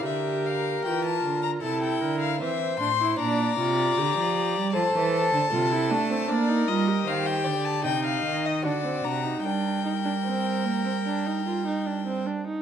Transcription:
X:1
M:4/4
L:1/16
Q:1/4=77
K:Bb
V:1 name="Violin"
=e2 f2 g a2 b a g2 f e2 c'2 | b8 a8 | [K:Gm] d2 e2 f g2 a g f2 e d2 b2 | g12- g2 z2 |]
V:2 name="Violin"
B8 A2 B2 c4 | d8 c4 A4 | [K:Gm] B4 c2 d2 e4 ^F4 | B12- B2 z2 |]
V:3 name="Viola"
G4 F4 =E4 C2 D E | D2 F2 G4 A4 F =E D C | [K:Gm] D E F G4- G E4 D C D E | D2 E D C2 B, C D E F E D C D E |]
V:4 name="Cello" clef=bass
D,4 =E,2 D,2 C,2 D,2 E,2 A,,2 | B,,2 C,2 D, F,2 G, F, =E,2 D, C,2 A,2 | [K:Gm] B,2 G,2 E,2 D,2 C,2 E,2 D,2 C,2 | G,12- G,2 z2 |]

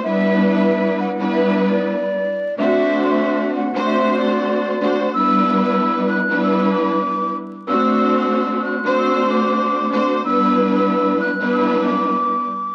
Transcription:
X:1
M:4/4
L:1/16
Q:"Swing 16ths" 1/4=94
K:Em
V:1 name="Flute"
e3 e3 f2 e2 d6 | e3 e3 f2 e2 d6 | e'3 e'3 f'2 e'2 d'6 | e'3 e'3 f'2 e'2 d'6 |
e'3 e'3 f'2 e'2 d'6 |]
V:2 name="String section"
[G,B,DEB]6 z [G,B,DEB]6 z3 | [A,CDFc]6 z [A,CDFc]6 z [A,CDFc]2 | [G,B,DEB]6 z [G,B,DEB]6 z3 | [A,CDFc]6 z [A,CDFc]6 z [A,CDFc]2 |
[G,B,DEB]6 z [G,B,DEB]6 z3 |]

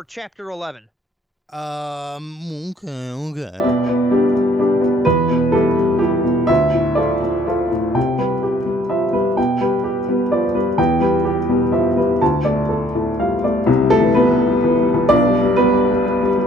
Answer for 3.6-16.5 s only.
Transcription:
X:1
M:3/4
L:1/8
Q:1/4=126
K:C
V:1 name="Upright piano"
d6 | B2 A2 G2 | e2 d2 z2 | g B G2 e B |
g B G B, d B | g B G B,, e B | a d A A,, f d | z [A,A] [B,B]4 |
[Dd]2 [B,B]3 z |]
V:2 name="Upright piano" clef=bass
B,, B, [G,DG] G, [G,DG] B, | E,, B,, [G,EG] G, [G,E] B,, | D,, A,, [F,FA] F, [F,FA] A,, | C, G,2 G, F, G, |
B,, G,2 G, F, G, | E,, G,2 G, F, G, | D,, A,2 A, G, A, | (3[C,,C,] G, E, (3G, E, G, (3E, G, E, |
(3[B,,,B,,] G, G, (3G, G, G, (3G, G, G, |]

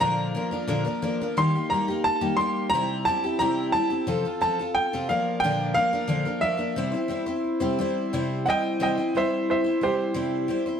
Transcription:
X:1
M:4/4
L:1/16
Q:1/4=89
K:Cmix
V:1 name="Grand piano"
b8 c'2 b2 a2 c'2 | b2 a2 b2 a4 a2 g2 f2 | g2 f4 e6 z4 | z2 [_e^fg]2 [eg]2 [c=e]2 [ce]2 [Gc]2 z4 |]
V:2 name="Twelve-string acoustic guitar"
[B,,D,F,B,DB]2 [F,B,DB] [F,B,DB] [B,,D,F,B,DB] [F,B,DB] [F,B,DB] [F,B,DB] [_E,G,B,_EG] [B,EG] [G,B,EG] [B,EG]2 [E,G,B,EG] [G,B,EG]2 | [C,G,CEG]2 [G,CEG] [CEG] [C,G,CEG]2 [G,CEG] [CEG] [C,F,CFA] [CFA] [F,CFA] [CFA]2 [C,F,CFA] [F,B,DB]2 | [B,,D,F,B,DB]2 [F,B,DB] [F,B,DB] [B,,D,F,B,DB] [F,B,DB] [F,B,DB] [F,B,DB] [C,G,CEc] [CEc] [G,CEc] [CEc]2 [C,G,CEc] [G,CEc]2 | [C,G,CEc]2 [G,CEc]2 [C,G,CEc] [CEc] [G,CEc]3 [CEc] [G,CEc]2 [C,G,CEc]2 [G,CEc] [CEc] |]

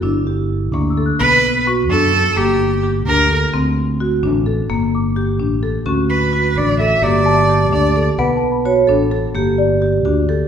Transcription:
X:1
M:5/8
L:1/16
Q:1/4=129
K:Glyd
V:1 name="Celesta"
z6 c' e' f'2- | f'4 c'6- | c'2 z8 | z8 z2 |
z2 d'8 | c'8- c'2- | c'2 a8 | f a b8- |
b2 d8 |]
V:2 name="Cello"
z8 z2 | B4 z2 A4 | G4 z2 _B3 z | z8 z2 |
z8 z2 | z2 B4 d2 e2 | d6 d3 z | z8 z2 |
z8 z2 |]
V:3 name="Vibraphone"
E6 D4 | z8 z2 | z8 z2 | z8 z2 |
z8 z2 | F8- F2 | G8- G2 | B4 c2 A4 |
G6 F2 G2 |]
V:4 name="Marimba"
D2 G4 _B,2 A2 | B,4 F2 D2 A2 | _B,4 G2 D2 A2 | =C4 F2 D2 A2 |
_B,4 G2 D2 A2 | C4 F2 D2 A2 | _B,4 G2 D2 A2 | B,4 F2 D2 A2 |
_B,4 G2 D2 A2 |]
V:5 name="Fingered electric bass" clef=bass
G,,,6 D,,4 | B,,,6 F,,4 | G,,,6 D,,4 | D,,6 A,,,4 |
G,,,6 A,,,4 | D,,6 A,,,4 | G,,,6 D,,4 | B,,,6 A,,,4 |
G,,,6 D,,4 |]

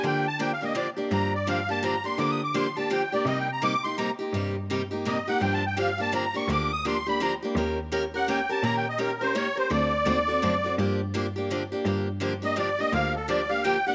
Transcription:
X:1
M:3/4
L:1/16
Q:"Swing" 1/4=168
K:Gm
V:1 name="Accordion"
g2 a2 (3g2 f2 e2 d2 z2 | b2 d2 f2 a2 b2 c'2 | (3d'2 e'2 d'2 c'2 a2 g2 d2 | (3e2 g2 b2 d'2 c'2 b2 z2 |
z8 e2 ^f2 | (3g2 a2 g2 f2 a2 b2 ^c'2 | d'2 e'2 c'2 =b2 _b2 z2 | z6 ^f2 g2 a2 |
(3b2 g2 e2 B2 c2 _d2 c2 | d12 | z12 | z6 e2 d2 e2 |
f2 A2 d2 f2 g2 ^f2 |]
V:2 name="Steel-string acoustic guitar"
[D,F,B,DG]2 z2 [D,F,B,DG] z [B,DG]2 [D,F,B,DG] z [B,DG]2 | [D,F,B,DG]2 z2 [D,F,B,DG] z [B,DG]2 [D,F,B,DG] z [B,DG]2 | [D,F,B,DG]2 z2 [D,F,B,DG] z [B,DG]2 [D,F,B,DG] z [B,DG]2 | [C,G,B,EG]2 z2 [C,G,B,EG] z [B,EG]2 [C,G,B,EG] z [B,EG]2 |
[C,G,B,EG]2 z2 [C,G,B,EG] z [B,EG]2 [C,G,B,EG] z [B,EG]2 | [D,F,B,DG]2 z2 [D,F,B,DG] z [B,DG]2 [D,F,B,DG] z [B,DG]2 | [D,F,B,DG]2 z2 [D,F,B,DG] z [B,DG]2 [D,F,B,DG] z [B,DG]2 | [E,B,_DGB]2 z2 [E,B,DGB] z [DGB]2 [E,B,DGB] z [DGB]2 |
[E,B,_DGB]2 z2 [E,B,DGB] z [DGB]2 [E,B,DGB] z [DGB]2 | [D,A,C^FA]2 z2 [D,A,CFA] z [CFA]2 [D,A,CFA] z [CFA]2 | [D,F,B,DG]2 z2 [D,F,B,DG] z [B,DG]2 [D,F,B,DG] z [B,DG]2 | [D,F,B,DG]2 z2 [D,F,B,DG] z [B,DG]2 [D,F,B,DG] z [B,DG]2 |
[D,F,B,DG]2 z2 [D,F,B,DG] z [B,DG]2 [D,F,B,DG] z [B,DG]2 |]
V:3 name="Cello" clef=bass
D,12 | G,,12 | D,12 | C,12 |
G,,12 | G,,12 | D,,12 | E,,12 |
B,,12 | D,,4 E,,4 ^F,,4 | G,,12 | G,,12 |
D,,12 |]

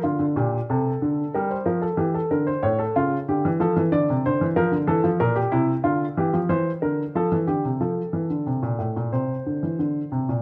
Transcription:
X:1
M:4/4
L:1/16
Q:1/4=93
K:Dm
V:1 name="Grand piano"
F2 G2 A4 B c B A G A B c | ^c A F2 G2 A2 d2 =c2 B2 A2 | [K:Gdor] B G E2 F2 G2 c2 B2 A2 G2 | A8 c6 z2 |]
V:2 name="Grand piano" clef=bass
D, D, B,,2 C,2 D,2 G,2 F,2 E,2 D,2 | A,,2 ^C,2 D, E, F, E, D, =C, D, E, F, D, E, F, | [K:Gdor] B,,2 C,2 D,2 E, F, E,2 D,2 F, E, D, C, | F,2 E, D, C, B,, A,, B,, C,2 D, E, D,2 C, B,, |]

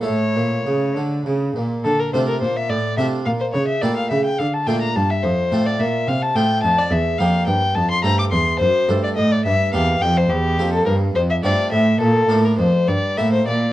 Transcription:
X:1
M:6/8
L:1/16
Q:3/8=71
K:Dm
V:1 name="Violin"
^c6 z6 | A B c B c e d2 e2 f c | ^c e d f e g f a g b a e | c3 d e2 f a g2 a d |
e2 f2 g2 a c' b d' c'2 | c3 d _e d =e2 f2 g c | G3 A B2 c e d2 e2 | A3 B c2 d2 e c d2 |]
V:2 name="Harpsichord"
[A,E]12 | z2 [A,DF]6 [A,DF]4 | z2 [A,EG]4 z2 [A,DF]4 | z2 [A,CF]6 [A,CF]4 |
z2 [B,CG]4 z2 [A,CA]4 | z2 [A,DA]4 z2 [B,DG]4 | z2 [B,CG]4 z2 [A,CF]4 | z2 [B,DF]4 z2 [B,E]4 |]
V:3 name="Harpsichord" clef=bass
A,,2 B,,2 ^C,2 D,2 C,2 B,,2 | D,2 C,2 B,,2 A,,2 C,2 B,,2 | ^C,2 B,,2 C,2 D,2 B,,2 G,,2 | F,,2 A,,2 B,,2 C,2 A,,2 F,,2 |
E,,2 F,,2 G,,2 F,,2 G,,2 E,,2 | ^F,,2 G,,2 A,,2 G,,2 E,,2 =F,,2 | E,,2 F,,2 G,,2 F,,2 G,,2 A,,2 | B,,2 A,,2 F,,2 G,,2 A,,2 B,,2 |]
V:4 name="Cello" clef=bass
A,,2 B,,2 ^C,2 D,2 C,2 B,,2 | D,2 C,2 B,,2 A,,2 C,2 B,,2 | ^C,2 B,,2 C,2 D,2 B,,2 G,,2 | F,,2 A,,2 B,,2 C,2 A,,2 F,,2 |
E,,2 F,,2 G,,2 F,,2 G,,2 E,,2 | ^F,,2 G,,2 A,,2 G,,2 E,,2 =F,,2 | E,,2 F,,2 G,,2 F,,2 G,,2 A,,2 | B,,2 A,,2 F,,2 G,,2 A,,2 B,,2 |]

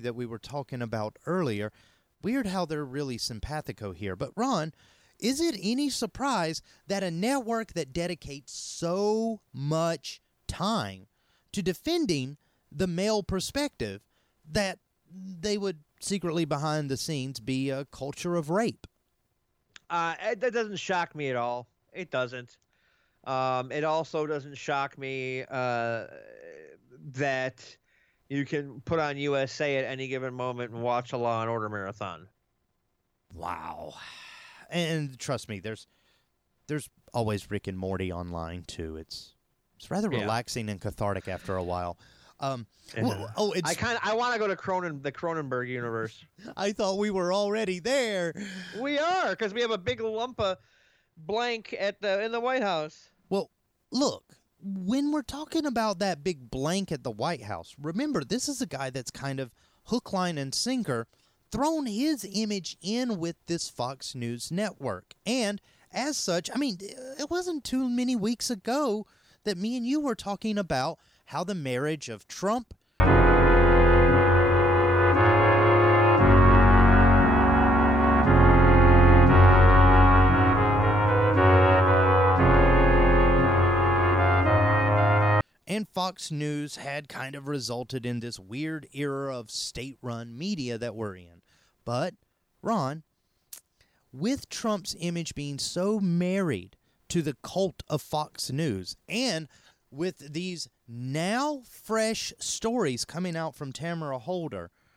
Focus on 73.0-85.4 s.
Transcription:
X:1
M:3/4
L:1/16
Q:1/4=58
K:F#
V:1 name="Pipe organ"
[EGB]8 [EGc]4 | [A,CF]8 [CEG]4 | [CFA]4- [CFA] G A B [FAc]2 B2 | [EGc]6- [EGc] e d2 e d |]
V:2 name="Pipe organ" clef=bass
[E,,,E,,]4 F,,4 G,,4 | [F,,,F,,]4 C,,4 [E,,,E,,]4 | [F,,,F,,]4 G,,4 F,,4 | [E,,,E,,]4 F,,4 G,,4 |]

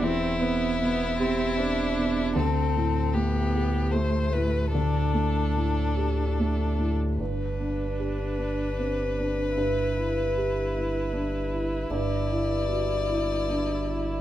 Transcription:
X:1
M:3/4
L:1/16
Q:1/4=76
K:G
V:1 name="Violin"
E12 | A4 G4 c2 B2 | A8- A3 z | B12- |
B12 | d12 |]
V:2 name="Felt piano"
[E,,B,,]2 C2 B,,2 G2 C2 B,,2 | D,,2 A,,2 A,2 G2 A,2 A,,2 | D,,2 A,2 A,,2 G2 A,2 A,,2 | G,,2 D2 G2 D2 C2 D2 |
G,,2 E2 G2 E2 D2 E2 | G,,2 E2 F2 E2 D2 E2 |]
V:3 name="Viola"
C2 B,2 B,2 C2 D4 | C4 B,4 A,4 | D8- D3 z | D12 |
E12- | E12 |]
V:4 name="Sub bass" clef=bass
E,,,12 | D,,12- | D,,12 | G,,,12- |
G,,,12 | G,,,12 |]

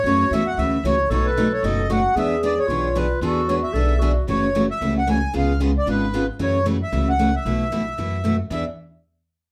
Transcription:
X:1
M:4/4
L:1/8
Q:"Swing" 1/4=227
K:Emix
V:1 name="Accordion"
c2 e f e2 c2 | c B2 c ^d2 f2 | e2 d c3 B2 | A2 c e4 z |
c3 e2 f g2 | ^e2 z d B3 z | c2 z e2 f2 e- | e6- e z |
e z6 z |]
V:2 name="Clarinet"
F6 z2 | A6 F2 | G4 =F4 | F4 A2 F2 |
z8 | z8 | z8 | z8 |
z8 |]
V:3 name="Steel-string acoustic guitar"
[C,E,A,CF] z [C,E,A,CF] z [C,E,A,CF] z [C,E,A,CF] z | [B,,F,A,^DF] z [B,,F,A,DF] z [B,,F,A,DF] z [B,,F,A,DF] z | [E,B,DG] z [E,B,DG] z [E,B,DG] z [E,B,DG] z | [E,B,DG] z [E,B,DG] z [E,B,DG] z [E,B,DG] z |
[C,E,A,CF] z [C,E,A,CF] z [C,E,A,CF] z [C,E,A,CF] z | [C,G,B,^EG] z [C,G,B,EG] z [C,G,B,EG] z [C,G,B,EG] z | [C,E,A,CF] z [C,E,A,CF] z [C,E,A,CF] z [C,E,A,CF] z | [B,,E,A,EF] z [B,,E,A,EF] z [B,,E,A,EF] z [B,,E,A,EF] z |
[E,B,DG] z6 z |]
V:4 name="Upright bass" clef=bass
F,,2 E,,2 D,,2 C,,2 | B,,,4 F,,,4 | E,,4 B,,,4 | E,,4 B,,,4 |
F,,,4 C,,4 | C,,4 G,,,4 | F,,4 C,,4 | B,,,4 F,,4 |
E,, z6 z |]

